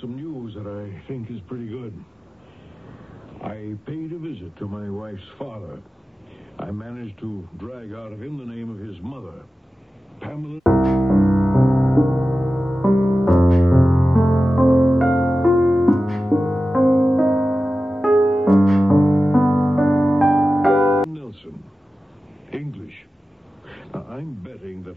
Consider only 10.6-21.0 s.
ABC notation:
X:1
M:6/8
L:1/8
Q:3/8=46
K:Cm
V:1 name="Bansuri"
z6 | z6 | z6 | z4 z =B |]
V:2 name="Grand piano"
z6 | z4 f2 | z6 | z4 g f |]
V:3 name="Grand piano" clef=bass
C,, G,, C, E,2 G, | F,, C, =A, C2 F | A,, E, C E2 A | G,, D, =B, D2 G |]